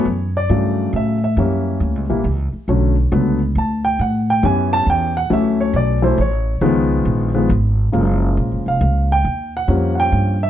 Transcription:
0.00 0.32 C#5 medium
0.05 0.48 F#2 medium
0.37 0.90 D5 medium
0.49 0.92 G2 medium
0.49 1.17 C#3 medium
0.49 1.16 E3 medium
0.49 1.16 F#3 medium
0.49 1.17 A3 medium
0.93 1.35 A2 medium
0.93 1.23 E5 medium
1.24 1.78 E5 medium
1.37 1.79 F#2 medium
1.37 2.04 E3 medium
1.37 2.04 G3 medium
1.37 2.04 A#3 medium
1.37 2.05 C#4 medium
1.80 1.95 D2 medium
1.95 2.10 C#2 soft
2.10 2.24 A#1 medium
2.10 2.23 E3 medium
2.10 2.23 G3 medium
2.10 2.23 A#3 medium
2.10 2.23 E4 medium
2.24 2.51 C#2 medium
2.53 muted upright bass stroke soft
2.68 3.10 B1 medium
2.68 2.95 D3 medium
2.68 2.95 F#3 medium
2.68 2.95 A3 medium
2.68 2.95 C#4 medium
3.12 3.54 C#2 medium
3.12 3.38 D3 medium
3.12 3.38 F#3 medium
3.12 3.38 A3 medium
3.12 3.38 B3 medium
3.55 3.98 D2 medium
3.55 3.85 A5 medium
3.85 3.99 G5 medium
3.99 4.42 A2 medium
3.99 4.28 F#5 medium
4.30 4.44 G5 medium
4.43 4.86 F#2 medium
4.43 5.10 E3 medium
4.43 5.10 B3 medium
4.43 5.10 C#4 medium
4.43 5.10 G4 medium
4.43 4.72 G#5 medium
4.73 4.87 A5 loud
4.86 5.29 E2 medium
4.86 5.17 G5 medium
5.17 5.31 F#5 medium
5.30 5.73 D2 medium
5.30 5.97 E3 medium
5.30 5.97 F#3 medium
5.30 5.97 A3 medium
5.30 5.97 C#4 medium
5.30 5.60 E5 medium
5.60 5.75 C#5 medium
5.73 6.16 B1 medium
5.73 6.03 D5 medium
6.02 6.16 E3 medium
6.02 6.16 F#3 medium
6.02 6.16 A3 medium
6.02 6.16 E4 medium
6.02 6.18 C5 medium
6.18 6.60 A1 medium
6.18 6.60 C#5 medium
6.61 7.04 C#2 medium
6.61 7.29 D#3 medium
6.61 7.29 F3 medium
6.61 7.29 G#3 medium
6.61 7.29 B3 medium
7.05 7.48 A#1 medium
7.34 7.48 D#3 medium
7.34 7.48 F3 medium
7.34 7.48 G#3 medium
7.34 7.48 B3 medium
7.49 7.92 G#1 loud
7.92 8.36 F#1 medium
7.92 9.15 C#3 medium
7.92 9.15 F3 medium
7.92 9.16 G#3 medium
7.92 9.16 A#3 medium
8.37 8.53 A#1 medium
8.52 8.65 F#1 medium
8.66 8.80 F1 medium
8.66 9.08 F5 medium
8.81 9.23 C#2 medium
9.12 9.52 G5 medium
9.25 9.67 D#2 medium
9.57 9.94 F#5 medium
9.68 10.11 F2 medium
9.68 10.35 F3 medium
9.68 10.35 G3 medium
9.68 10.35 A#3 medium
9.68 10.35 C#4 medium
9.95 9.97 F#5 medium
10.00 10.39 G5 medium
10.12 10.49 G2 medium
10.43 10.49 E5 medium

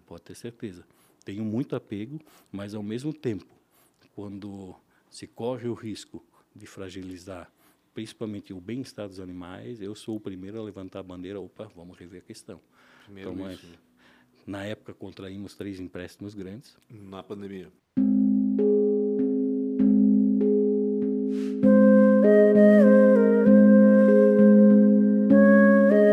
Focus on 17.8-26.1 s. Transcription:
17.97 19.77 G#3 medium
17.97 18.58 C4 medium
18.59 19.20 G#4 medium
19.19 19.78 C4 medium
19.79 21.60 G#3 medium
19.79 20.41 C4 medium
20.41 21.02 G#4 medium
21.02 21.62 C4 medium
21.63 22.51 G#3 medium
21.63 22.25 C4 medium
21.63 22.25 C5 medium
22.23 22.86 G#4 medium
22.23 22.54 D#5 medium
22.55 23.43 G#3 medium
22.55 22.85 D#5 medium
22.84 23.46 C4 medium
22.84 23.17 C5 medium
23.16 23.47 A#4 medium
23.46 24.34 G#3 medium
23.46 24.08 C4 medium
23.46 24.99 C5 medium
24.08 24.69 G#4 medium
24.39 25.26 G#3 medium
24.70 25.31 C4 medium
25.30 25.91 G#3 medium
25.30 26.12 C#4 medium
25.30 25.92 C#5 medium
25.91 26.12 G#4 medium
25.91 26.12 D#5 medium

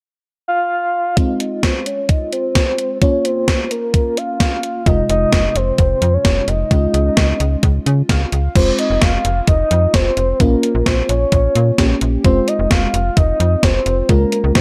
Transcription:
0.48 1.19 F5 loud
1.17 2.98 G#3 medium
1.17 2.98 C4 medium
1.17 2.98 F4 medium
1.17 1.39 D#5 loud
1.17 kick loud
1.17 closed hi-hat medium
1.40 1.64 D#5 medium
1.40 closed hi-hat medium
1.63 1.86 C5 loud
1.63 kick loud
1.63 snare loud
1.63 closed hi-hat medium
1.86 2.11 C#5 medium
1.86 closed hi-hat medium
2.09 2.32 D#5 loud
2.09 kick loud
2.09 closed hi-hat medium
2.33 2.98 C5 loud
2.33 closed hi-hat medium
2.55 kick loud
2.55 snare loud
2.55 closed hi-hat medium
2.78 closed hi-hat medium
3.02 4.83 A#3 medium
3.02 4.83 C#4 medium
3.02 4.83 F4 medium
3.02 3.26 C#5 loud
3.02 kick loud
3.02 closed hi-hat medium
3.25 3.71 C5 medium
3.25 closed hi-hat medium
3.48 kick loud
3.48 snare loud
3.48 closed hi-hat medium
3.71 4.19 A#4 medium
3.71 closed hi-hat medium
3.94 kick loud
3.94 closed hi-hat medium
4.17 4.88 F5 loud
4.17 closed hi-hat medium
4.40 kick loud
4.40 snare loud
4.40 closed hi-hat medium
4.63 closed hi-hat medium
4.86 5.03 F1 loud
4.86 6.67 C3 medium
4.86 6.67 G#3 medium
4.86 6.67 F4 medium
4.86 5.09 D#5 loud
4.86 kick loud
4.86 closed hi-hat medium
5.09 5.26 F1 medium
5.09 5.58 D#5 loud
5.09 closed hi-hat medium
5.33 5.49 F1 loud
5.33 kick loud
5.33 snare loud
5.33 closed hi-hat medium
5.56 5.72 F1 loud
5.56 6.15 C5 medium
5.56 closed hi-hat medium
5.78 5.95 F1 loud
5.78 kick loud
5.78 closed hi-hat medium
6.02 6.18 F2 loud
6.02 closed hi-hat medium
6.14 6.50 C#5 medium
6.25 6.41 F1 loud
6.25 kick loud
6.25 snare loud
6.25 closed hi-hat medium
6.48 6.64 F1 loud
6.48 8.10 D#5 medium
6.48 closed hi-hat medium
6.71 6.87 C#2 loud
6.71 8.52 G#3 medium
6.71 8.52 C#4 medium
6.71 8.52 F4 medium
6.71 kick loud
6.71 closed hi-hat medium
6.94 7.10 C#2 medium
6.94 closed hi-hat medium
7.17 7.33 C#2 loud
7.17 kick loud
7.17 snare loud
7.17 closed hi-hat medium
7.40 7.56 C#2 loud
7.40 closed hi-hat medium
7.63 7.79 C#2 loud
7.63 kick loud
7.63 closed hi-hat medium
7.86 8.03 C#3 loud
7.86 closed hi-hat medium
8.09 8.25 C#2 loud
8.09 8.52 F5 medium
8.09 kick loud
8.09 snare loud
8.09 closed hi-hat medium
8.32 8.49 C#2 medium
8.32 closed hi-hat medium
8.56 8.72 F1 loud
8.56 10.36 G#3 medium
8.56 10.36 C4 medium
8.56 10.36 F4 medium
8.56 8.77 C5 loud
8.56 kick loud
8.56 closed hi-hat medium
8.56 crash medium
8.79 9.04 D#5 loud
8.79 closed hi-hat medium
8.90 8.98 F1 medium
9.02 9.18 F1 loud
9.02 9.47 F5 loud
9.02 kick loud
9.02 snare loud
9.02 closed hi-hat medium
9.25 9.41 F1 loud
9.25 closed hi-hat medium
9.47 9.64 F1 loud
9.47 9.96 D#5 loud
9.47 kick loud
9.47 closed hi-hat medium
9.71 9.87 F2 loud
9.71 closed hi-hat medium
9.94 10.10 F1 loud
9.94 10.42 C5 loud
9.94 kick loud
9.94 snare loud
9.94 closed hi-hat medium
10.17 10.33 F1 medium
10.17 closed hi-hat medium
10.40 10.56 A#1 loud
10.40 11.76 A#3 medium
10.40 11.76 C#4 medium
10.40 11.76 F4 medium
10.40 10.87 A#4 medium
10.40 kick loud
10.40 closed hi-hat medium
10.63 closed hi-hat medium
10.75 10.83 A#1 medium
10.86 11.02 A#1 loud
10.86 11.08 C5 medium
10.86 kick loud
10.86 snare loud
10.86 closed hi-hat medium
11.09 11.26 A#1 loud
11.09 11.98 C#5 medium
11.09 closed hi-hat medium
11.32 11.48 A#1 loud
11.32 kick loud
11.32 closed hi-hat medium
11.55 11.72 A#2 loud
11.55 closed hi-hat medium
11.78 11.95 A#1 loud
11.78 12.25 A#3 medium
11.78 12.25 C#4 medium
11.78 12.25 G4 medium
11.78 kick loud
11.78 snare loud
11.78 closed hi-hat medium
12.01 12.18 A#1 medium
12.01 closed hi-hat medium
12.24 12.41 F1 loud
12.24 14.06 G#3 medium
12.24 14.06 C4 medium
12.24 14.06 F4 medium
12.24 12.49 C5 loud
12.24 kick loud
12.24 closed hi-hat medium
12.48 12.72 D#5 loud
12.48 closed hi-hat medium
12.59 12.67 F1 medium
12.71 12.87 F1 loud
12.71 13.19 F5 loud
12.71 kick loud
12.71 snare loud
12.71 closed hi-hat medium
12.94 13.10 F1 loud
12.94 closed hi-hat medium
13.17 13.33 F1 loud
13.17 13.65 D#5 loud
13.17 kick loud
13.17 closed hi-hat medium
13.40 13.56 F2 loud
13.40 closed hi-hat medium
13.63 13.79 F1 loud
13.63 14.09 C5 loud
13.63 kick loud
13.63 snare loud
13.63 closed hi-hat medium
13.86 14.02 F1 medium
13.86 closed hi-hat medium
14.09 14.25 C#2 loud
14.09 14.60 G#3 medium
14.09 14.60 C#4 medium
14.09 14.60 F4 medium
14.09 14.52 A#4 medium
14.09 kick loud
14.09 closed hi-hat medium
14.32 closed hi-hat medium
14.44 14.52 C#2 loud
14.55 14.60 C#2 loud
14.55 14.60 C5 medium
14.55 kick loud
14.55 snare loud
14.55 closed hi-hat medium

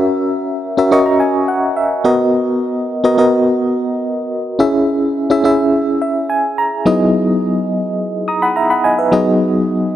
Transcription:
0.00 0.58 C#4 medium
0.00 0.58 F#4 medium
0.00 0.58 A#4 medium
0.00 0.59 E5 medium
0.77 0.88 C#4 medium
0.77 0.88 F#4 medium
0.77 0.89 A#4 medium
0.77 0.89 E5 medium
0.91 1.75 C#4 medium
0.91 1.75 F#4 medium
0.91 1.75 A#4 medium
0.91 1.75 D#5 medium
0.91 1.05 C#6 medium
1.06 1.19 A#5 medium
1.20 1.47 G#5 medium
1.48 1.75 F#5 medium
1.76 2.03 E5 medium
2.04 2.84 B3 medium
2.04 2.84 F#4 medium
2.04 2.85 A#4 medium
2.04 2.85 D#5 medium
3.04 3.15 B3 medium
3.04 3.15 F#4 medium
3.04 3.15 A#4 medium
3.04 3.15 D#5 medium
3.18 4.01 B3 medium
3.18 4.01 F#4 medium
3.18 4.01 A#4 medium
3.18 4.02 D#5 medium
4.59 5.11 C#4 medium
4.59 5.12 E4 medium
4.59 5.12 G#4 medium
4.59 5.12 E5 medium
5.30 5.41 C#4 medium
5.30 5.41 E4 medium
5.30 5.41 G#4 medium
5.30 5.42 E5 loud
5.44 6.27 C#4 medium
5.44 6.28 E4 medium
5.44 6.28 G#4 medium
5.44 6.00 E5 loud
6.02 6.28 E5 medium
6.30 6.56 G#5 medium
6.58 6.85 A#5 medium
6.86 7.69 F#3 medium
6.86 7.69 B3 medium
6.86 7.69 D#4 medium
6.86 7.69 E4 medium
6.86 7.70 G#4 medium
6.86 7.70 D#5 medium
8.28 8.42 A#5 medium
8.28 8.41 D#6 medium
8.42 8.56 F#5 medium
8.42 8.56 B5 medium
8.56 8.70 E5 medium
8.56 8.70 A#5 medium
8.70 8.84 F#5 medium
8.70 8.84 B5 medium
8.84 8.98 D#5 medium
8.84 8.98 G#5 medium
8.98 9.26 B4 medium
8.98 9.25 E5 medium
9.12 9.95 F#3 medium
9.12 9.96 B3 medium
9.12 9.96 D#4 medium
9.12 9.96 F#4 medium
9.12 9.96 G#4 medium
9.12 9.96 D#5 medium

